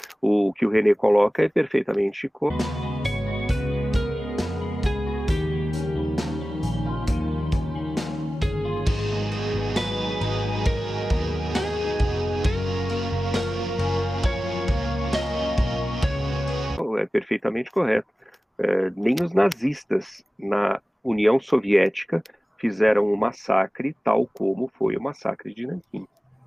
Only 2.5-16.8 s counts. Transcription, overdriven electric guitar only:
8.86 G#2 D#3 F#3 B3 D#4 G#4
9.31 F#3 B3 D#4 G#4
9.75 F#3 B3 D#4 G#4
10.20 F#3 B3 D#4 G#4
10.65 G#2 D#3 F#3 B3 D#4 G#4
11.10 F#3 B3 D#4 G#4
11.54 F#3 B3 D#4 G#4
11.99 F#3 B3 D#4 G#4
12.44 F#3 C#4 F4 A#4
12.89 C#4 F4 A#4
13.33 F#3 C#4 F4 A#4
13.78 C#4 F4 A#4
14.23 F#3 C#4 F4 A#4
14.67 C#4 F4 A#4
15.12 F#3 C#4 F4 A#4
15.56 C#4 F4 A#4
16.02 C#3 G#3 B3 F#4 G#4
16.46 B3 F#4 G#4

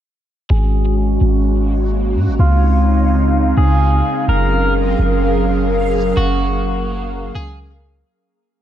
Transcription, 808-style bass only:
0.50 G#1
1.21 G#1
2.16 G#2
2.28 G#1
2.39 C#2
3.58 C#2
4.28 F#1
4.99 F#1
6.17 F#1
7.35 C#2

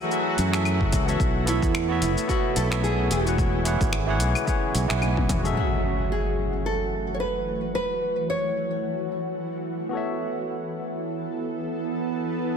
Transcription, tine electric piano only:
0.09 F#3 F#4 G#4 A4
0.13 E5
0.52 F#3 F#4 G#4 A4 E5
1.06 B3 F#4 A4 C#5
1.10 E5
1.46 B3 F#4 A4 C#5
1.50 E5
1.88 B3 F#4 A4 C#5 E5
2.27 B3 F#4 A4 C#5 E5
2.70 B3 F#4 A4 C#5 E5
3.25 E3 E4 G#4 C#5 F#5
3.64 E3 E4 G#4 C#5
3.68 F#5
4.06 E3 E4 G#4 C#5 F#5
4.45 E3 E4 G#4 C#5 F#5
4.88 E3 E4 G#4 C#5 F#5
5.43 F#3 F#4 G#4 A4 E5
5.53 F#3 F#4 G#5
5.58 A3 E5
9.89 B3 F#4 A4
9.95 C#5 E5

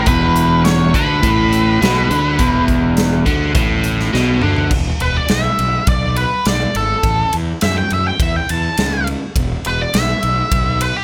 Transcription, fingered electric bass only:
0.07 E1
0.94 D2
1.23 A1
1.82 B1
2.11 D2
2.40 E1
3.26 D2
3.56 A1
4.14 B1
4.43 D2
4.71 E1
5.01 E1
5.30 B1
5.59 B1
5.87 B1
6.46 B1
6.75 G#1
7.03 A1
7.34 E2
7.63 F#2
7.92 F#2
8.20 E2
8.50 E2
8.78 C#2
9.36 E1
9.66 E1
9.94 B1
10.23 B1
10.52 B1

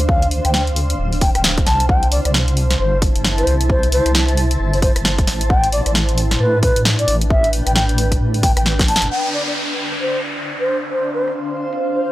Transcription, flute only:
0.09 F5
0.45 G5
0.54 G5
1.21 G5
1.35 G5
1.67 A5
1.89 G5
2.12 D5
2.25 D5
2.79 C5
3.38 C5
3.70 C5
3.92 C5
4.73 C5
4.82 C5
5.50 G5
5.73 D5
5.86 D5
6.40 B4
6.63 B4
6.99 D5
7.30 E5
7.67 G5
7.75 G5
8.43 G5
8.57 G5
8.88 A5
9.11 G5
9.34 D5
9.47 D5
10.01 C5
10.60 C5
10.91 C5
11.14 C5
11.95 C5
12.04 C5

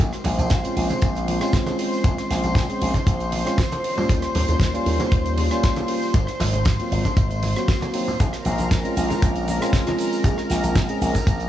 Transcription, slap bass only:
0.00 A#1
0.25 A#1
0.38 A#1
0.51 A#1
0.76 A#1
1.02 A#1
2.04 A#1
2.30 A#1
2.44 A#1
2.55 A#1
2.81 A#1
3.07 A#1
4.09 D#2
4.35 D#2
4.49 D#2
4.60 D#2
4.86 D#2
5.12 D#2
6.14 G#1
6.40 G#1
6.54 G#1
6.66 G#1
6.92 G#1
7.17 G#1
8.20 A#1
8.45 A#1
8.59 A#1
8.71 A#1
8.97 A#1
9.22 A#1
10.24 A#1
10.50 A#1
10.64 A#1
10.76 A#1
11.01 A#1
11.27 A#1

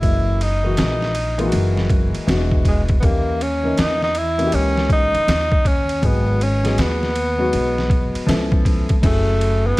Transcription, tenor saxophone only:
Already playing: E4
0.42 D#4
2.68 G#3
2.99 B3
3.05 A#3
3.43 C#4
3.80 D#4
4.03 D#4
4.17 E4
4.54 C#4
4.92 D#4
5.67 C#4
6.06 B3
6.43 C#4
6.81 B3
9.06 A3
9.67 B3

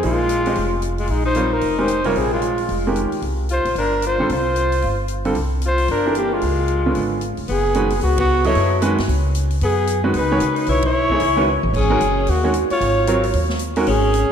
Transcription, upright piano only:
0.03 F3 A#3 D#4 G#4 C5
0.46 G#3 C#4 G4 C5 D#5
1.36 G3 C4 F4 A#4 C#5
1.78 D#3 G#3 C#4 G4 A#4
2.05 C3 G3 F4 A#4 C#5
2.87 D#3 G#3 C#4 G4 A#4
4.19 D3 G3 C4 F4 A4
5.25 D3 G3 C4 F4 A4
6.06 E3 D4 G4 A4 A#4
6.86 D3 G#3 B3 C#4 F4
7.75 D#3 G#3 C#4 F#4 B4
8.45 F#3 B3 E4 A4 D#5
8.82 D#3 G#3 C#4 F#4 B4
10.04 D#3 G#3 C#4 F#4 B4
10.31 D#3 G#3 C#4 F#4 C#5
11.11 E3 A3 D#4 G#4 C#5
11.36 D#3 G#3 C#4 F#4 B4
11.90 D#3 G#3 C#4 F#4 A#4
12.44 D#3 G#3 C#4 F#4 C#5
13.08 F#3 C4 F4 A#4 C#5
13.76 D#3 G#3 C#4 F#4 A#4

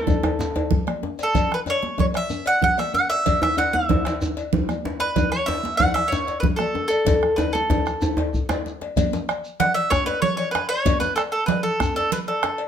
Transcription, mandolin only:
Already playing: A4
1.23 A4
1.54 B4
1.70 C#5
2.00 C#5
2.17 E5
2.47 F#5
2.64 F#5
2.79 E5
2.94 F#5
3.10 E5
3.43 E5
3.58 F#5
3.73 E5
5.00 B4
5.32 C#5
5.46 E5
5.77 F#5
5.94 E5
6.08 C#5
6.40 B4
6.56 A4
6.88 A4
7.36 B4
7.53 A4
9.60 F#5
9.74 E5
9.90 C#5
10.06 B4
10.22 C#5
10.37 C#5
10.51 B4
10.69 C#5
11.00 B4
11.16 A4
11.32 A4
11.46 B4
11.63 A4
11.96 A4
12.13 B4
12.28 A4

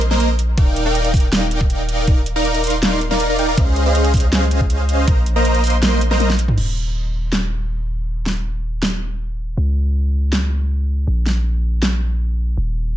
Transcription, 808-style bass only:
Already playing: A#1
0.58 D#1
3.58 C#2
5.08 A#1
6.58 D#1
9.57 C#2
11.07 A#1
12.57 D#1

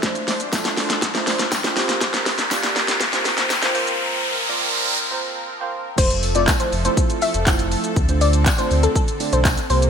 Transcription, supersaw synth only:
Already playing: F3
0.03 D4 C5
1.77 C4 A#4
3.75 F3
5.98 F3 A3 A4
7.97 D3 C4
9.70 C3 A#3

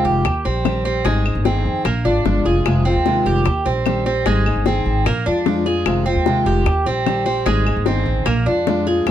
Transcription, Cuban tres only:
0.05 G4
0.45 C4
0.85 C4
1.05 G#3
1.45 C4
1.85 A#3
2.05 D4
2.45 G#4
2.85 C4
3.26 G4
3.66 C4
4.06 C4
4.26 G#3
4.66 C4
5.06 A#3
5.26 D4
5.66 G#4
6.06 C4
6.46 G4
6.86 C4
7.26 C4
7.46 G#3
7.86 C4
8.26 A#3
8.46 D4
8.87 G#4

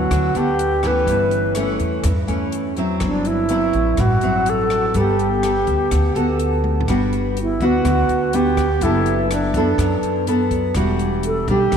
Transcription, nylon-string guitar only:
Already playing: F#3 B3 D4
0.11 D3
0.36 B3 D4
0.83 E3 A3 C#4
1.07 G2
1.56 E3 A3 C#4
2.04 G2
2.27 E3 A3 C#4
2.77 F#3 C4 E4
3.02 G2
3.50 F#3 C4 E4
3.99 G2
4.23 F#3 C4 E4
4.95 G3 B3 A4
5.44 B3 A4
5.91 D3
6.15 B3 F#4 A4
6.89 G3 B3 D4 F#4
7.62 B3 D4 F#4
7.85 D3
8.34 B3 D4
8.83 F#3 B3 D4 A4
9.56 B3 D4 A4
9.80 F#3
10.28 B3 D4 A4
10.76 E3 G3 D4 F#4
11.50 G3 D4

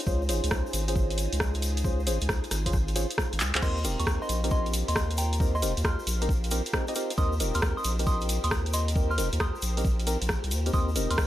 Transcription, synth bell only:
3.62 D#5 C6
4.00 A#5 C#6
4.22 D#5 C6
4.51 D#5 C6
4.88 D#5 C6
5.18 G5 A#5
5.55 D#5 C6
5.85 C6 F6
7.18 C6 D#6
7.55 C6 F6
7.77 C6 D#6
8.07 C6 D#6
8.44 C6 D#6
8.74 D#5 C6
9.11 C6 F6
9.40 C6 D#6
10.74 C6 D#6
11.11 C6 F6

